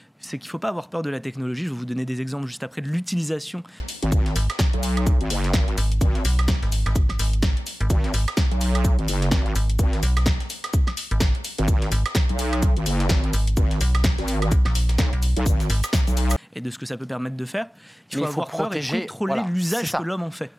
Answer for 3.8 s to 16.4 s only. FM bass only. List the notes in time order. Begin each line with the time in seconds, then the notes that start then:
4.36 G#1
5.78 G#1
6.25 B1
6.62 G#1
6.86 G#1
7.19 G#1
7.80 G#1
8.14 G#1
9.55 G#1
10.03 B1
11.11 G#1
11.92 G#1
13.34 G#1
13.81 B1
14.52 B1
14.66 A#1
15.13 B1
15.70 G#1